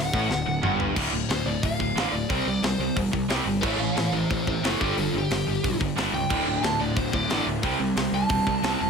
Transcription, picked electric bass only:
0.00 0.12 D1 medium
0.13 0.29 A1 medium
0.30 0.45 D1 medium
0.47 0.62 D1 medium
0.63 0.94 G1 medium
0.96 1.07 D1 loud
1.13 1.23 D1 medium
1.30 1.40 D2 medium
1.45 1.56 D1 medium
1.63 1.74 D1 medium
1.80 1.91 D1 medium
1.95 2.06 A1 medium
2.13 2.23 D1 medium
2.29 2.40 C2 loud
2.46 2.57 C2 medium
2.62 2.73 C2 medium
2.78 2.89 C2 medium
2.97 3.07 E1 medium
3.13 3.24 C2 medium
3.29 3.40 C2 medium
3.45 3.63 G1 medium
3.63 3.74 A1 medium
3.78 3.89 A1 medium
3.97 4.07 A2 medium
4.12 4.23 A1 medium
4.31 4.41 A1 medium
4.47 4.58 A1 loud
4.63 4.74 F#1 medium
4.81 4.91 G1 medium
4.97 5.08 G1 loud
5.14 5.24 G1 medium
5.30 5.40 G1 medium
5.47 5.57 G1 medium
5.64 5.74 B1 medium
5.81 5.91 G1 medium
5.96 6.07 G1 medium
6.12 6.23 C#2 medium
6.30 6.41 D1 medium
6.46 6.57 D1 medium
6.64 6.74 D2 medium
6.80 6.91 D1 medium
6.96 7.07 D1 medium
7.13 7.24 D1 medium
7.29 7.40 A1 medium
7.46 7.57 D1 medium
7.64 7.74 C2 medium
7.80 7.90 C2 medium
7.96 8.07 C2 medium
8.12 8.23 C2 medium
8.30 8.40 E1 medium
8.47 8.57 C2 medium
8.63 8.74 C2 medium
8.81 8.89 E1 medium

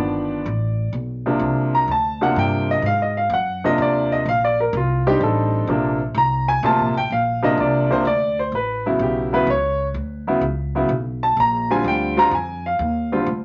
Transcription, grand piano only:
0.00 0.43 D#3 medium
0.00 0.43 F3 medium
0.00 0.43 B3 medium
0.00 0.43 D4 medium
0.00 0.91 D5 medium
1.26 1.85 C3 medium
1.26 1.85 F3 medium
1.26 1.85 A#3 medium
1.26 1.85 D4 medium
1.75 1.88 A#5 medium
1.91 2.21 A5 loud
2.21 2.80 C3 medium
2.21 2.80 F3 medium
2.21 2.80 A#3 medium
2.21 2.80 D4 medium
2.21 2.36 F#5 loud
2.39 2.69 G5 loud
2.71 2.84 D#5 loud
2.86 3.00 F5 loud
3.02 3.16 D#5 medium
3.17 3.31 F5 medium
3.33 3.64 F#5 loud
3.64 4.23 C3 medium
3.64 4.23 F3 medium
3.64 4.23 A#3 medium
3.64 4.23 D4 medium
3.64 3.79 D#5 loud
3.82 4.11 D5 medium
4.12 4.26 D#5 medium
4.29 4.42 F5 loud
4.45 4.58 D5 medium
4.60 4.74 A#4 medium
4.77 5.06 F4 medium
5.07 5.65 G3 medium
5.07 5.65 C4 medium
5.07 5.65 D4 medium
5.07 5.66 D#4 medium
5.07 5.20 G4 loud
5.23 5.98 A4 medium
5.68 5.97 C3 medium
5.68 5.98 F3 medium
5.68 5.98 A#3 medium
5.68 5.98 D4 medium
6.18 6.48 A#5 loud
6.48 6.62 G#5 loud
6.63 6.92 C3 medium
6.63 6.93 F3 medium
6.63 6.93 A#3 medium
6.63 6.93 F4 medium
6.63 6.96 A5 loud
6.97 7.11 G5 loud
7.12 7.43 F5 loud
7.43 7.87 C3 medium
7.43 7.87 F3 medium
7.43 7.87 A#3 medium
7.43 7.87 D4 medium
7.43 7.58 D#5 loud
7.60 7.90 D5 medium
7.90 8.04 C3 medium
7.90 8.03 F3 medium
7.90 8.04 A#3 medium
7.90 8.04 D4 medium
7.90 8.05 C5 loud
8.07 8.37 D5 loud
8.39 8.53 C5 medium
8.55 8.85 B4 medium
8.86 9.30 C#3 medium
8.86 9.30 F#3 medium
8.86 9.30 B3 medium
8.86 9.30 E4 medium
9.02 9.33 G4 medium
9.33 9.46 C#3 medium
9.33 9.46 F#3 medium
9.33 9.46 B3 medium
9.33 9.46 E4 medium
9.33 9.47 B4 loud
9.50 9.86 C#5 medium
10.27 10.41 C#3 medium
10.27 10.40 F#3 medium
10.27 10.41 B3 medium
10.27 10.41 E4 medium
10.75 10.88 C#3 medium
10.75 10.88 F#3 medium
10.75 10.88 B3 medium
10.75 10.89 E4 medium
11.23 11.37 A5 loud
11.40 11.70 A#5 loud
11.70 12.14 D3 medium
11.70 12.14 G3 medium
11.70 12.14 C4 medium
11.70 12.14 F4 medium
11.70 11.85 G#5 loud
11.88 12.18 G5 loud
12.17 12.30 D3 medium
12.17 12.30 G3 medium
12.17 12.30 C4 medium
12.17 12.30 F4 medium
12.17 12.32 A#5 loud
12.35 12.65 G#5 medium
12.66 13.09 F5 medium
13.12 13.25 D3 medium
13.12 13.25 G3 medium
13.12 13.25 C4 medium
13.12 13.25 F4 medium

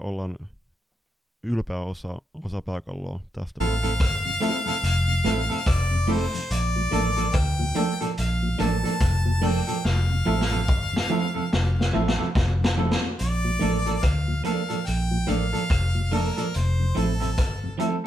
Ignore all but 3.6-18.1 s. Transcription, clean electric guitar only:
3.60 3.73 A3 medium
3.60 3.73 C4 medium
3.60 3.74 E4 medium
3.60 3.74 A4 medium
3.83 3.91 A3 medium
3.83 3.91 C4 medium
3.83 3.91 E4 medium
3.83 3.91 A4 medium
4.40 4.56 A3 medium
4.40 4.57 C4 medium
4.40 4.57 E4 medium
4.40 4.57 A4 medium
4.67 4.75 A3 medium
4.67 4.75 C4 medium
4.67 4.75 E4 medium
4.67 4.74 A4 medium
5.24 5.40 A3 medium
5.24 5.40 C4 medium
5.24 5.40 E4 medium
5.24 5.41 A4 medium
5.50 5.58 A3 medium
5.50 5.58 C4 medium
5.50 5.58 E4 medium
5.50 5.58 A4 medium
6.07 6.23 A3 medium
6.07 6.24 C4 medium
6.07 6.24 E4 medium
6.07 6.24 A4 medium
6.92 7.07 F3 medium
6.92 7.07 A#3 medium
6.92 7.08 D4 medium
6.92 7.08 A4 loud
7.17 7.26 F3 medium
7.17 7.25 A#3 medium
7.17 7.25 D4 medium
7.17 7.25 A4 medium
7.75 7.91 F3 medium
7.75 7.91 A#3 medium
7.75 7.91 D4 medium
7.75 7.91 A4 medium
8.01 8.09 F3 medium
8.01 8.09 A#3 medium
8.01 8.09 D4 medium
8.01 8.09 A4 medium
8.59 8.74 F3 medium
8.59 8.74 A#3 medium
8.59 8.75 D4 loud
8.59 8.75 A4 medium
8.84 8.93 F3 medium
8.84 8.93 A#3 medium
8.84 8.92 D4 medium
8.84 8.92 A4 medium
9.42 9.58 F3 medium
9.42 9.58 A#3 medium
9.42 9.58 D4 medium
9.42 9.58 A4 medium
9.67 9.76 F3 medium
9.67 9.76 A#3 soft
9.67 9.76 D4 medium
9.67 9.75 A4 medium
10.26 10.41 F3 medium
10.26 10.42 C4 medium
10.26 10.42 E4 loud
10.26 10.42 A4 loud
10.51 10.60 F3 medium
10.51 10.60 C4 medium
10.51 10.60 E4 medium
10.51 10.59 A4 medium
11.09 11.25 F3 medium
11.09 11.25 C4 medium
11.09 11.26 E4 medium
11.09 11.26 A4 medium
11.35 11.44 F3 medium
11.35 11.43 C4 medium
11.35 11.43 E4 medium
11.35 11.43 A4 medium
11.93 12.09 F3 medium
11.93 12.09 C4 medium
11.93 12.09 E4 medium
11.93 12.10 A4 loud
12.18 12.27 F3 medium
12.18 12.27 C4 medium
12.18 12.27 E4 medium
12.18 12.27 A4 medium
12.77 12.93 F3 medium
12.77 12.93 C4 medium
12.77 12.93 E4 medium
12.77 12.93 A4 medium
13.60 13.76 F3 medium
13.60 13.76 A#3 medium
13.60 13.77 D4 medium
13.60 13.77 A4 medium
13.86 13.95 F3 medium
13.86 13.95 A#3 medium
13.86 13.95 D4 medium
13.86 13.94 A4 medium
14.44 14.60 F3 medium
14.44 14.60 A#3 medium
14.44 14.61 D4 medium
14.44 14.61 A4 medium
14.69 14.78 F3 soft
14.69 14.78 A#3 medium
14.69 14.78 D4 soft
14.69 14.77 A4 medium
15.27 15.43 F3 medium
15.27 15.43 A#3 medium
15.27 15.44 D4 medium
15.27 15.44 A4 medium
15.53 15.62 F3 soft
15.53 15.62 A#3 soft
15.53 15.61 D4 medium
15.53 15.61 A4 medium
16.11 16.27 F3 medium
16.11 16.28 A#3 medium
16.11 16.28 D4 medium
16.11 16.28 A4 medium
16.37 16.46 F3 medium
16.37 16.46 A#3 medium
16.37 16.45 D4 medium
16.37 16.45 A4 medium
16.95 17.11 F3 medium
16.95 17.11 C4 medium
16.95 17.12 E4 medium
16.95 17.12 A4 medium
17.20 17.29 F3 soft
17.20 17.29 C4 medium
17.20 17.29 E4 medium
17.20 17.29 A4 medium
17.78 17.94 F3 medium
17.78 17.95 C4 medium
17.78 17.95 E4 medium
17.78 17.95 A4 medium

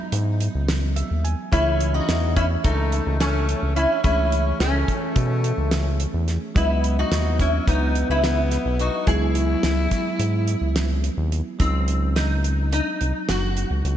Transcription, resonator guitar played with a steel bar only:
0.00 1.21 D#4 medium
1.52 1.91 E4 medium
1.94 2.33 F#4 medium
2.36 2.44 E4 medium
2.64 3.22 D#4 medium
3.20 3.78 C#4 medium
3.76 4.02 E4 medium
4.04 4.62 E4 medium
4.60 6.24 C#4 medium
6.57 6.99 E4 medium
6.99 7.38 F#4 medium
7.41 7.68 E4 medium
7.68 8.10 D#4 medium
8.11 8.80 E4 medium
8.80 9.09 F#4 medium
9.08 11.00 G#4 medium
11.60 12.18 C4 medium
12.16 12.72 D#4 medium
12.73 13.30 D#4 medium
13.29 13.81 F#4 medium

